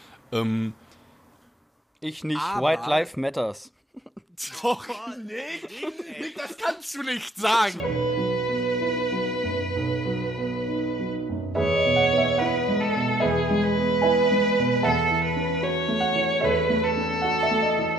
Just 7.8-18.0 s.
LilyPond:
<<
  \new Staff \with { instrumentName = "Violin" } { \time 4/4 \key e \major \tempo 4 = 73 b'2.~ b'8 r8 | cis''4 b'8 a'8 gis'8 b'4. | a'8 b'8 cis''4 b'8 a'4. | }
  \new Staff \with { instrumentName = "Grand piano" } { \time 4/4 \key e \major b'2.~ b'8 r8 | <gis' b' e''>16 dis''16 fis''16 e''16 fis''4 <gis' b' e''>4 <b' e'' gis''>4 | <e'' fis'' a''>4. fis''8 <a' cis'' e''>4 fis''16 e''16 dis''8 | }
  \new Staff \with { instrumentName = "Grand piano" } { \clef bass \time 4/4 \key e \major \tuplet 3/2 { b,,8 fis8 b8 e'8 fis8 fis,8 b,,8 fis8 b8 dis'8 fis8 fis,8 } | \tuplet 3/2 { e,8 b,8 b8 e'8 gis8 b,8 e,8 gis8 b8 e'8 gis8 b,8 } | \tuplet 3/2 { e,8 e8 cis'8 fis'8 a8 e8 e,8 a8 cis'8 fis'8 a8 e8 } | }
>>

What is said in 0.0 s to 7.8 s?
Ähm, Ich nicht. Aber- White Life Matters. doch, Nick, Nick, das kannst du nicht sagen.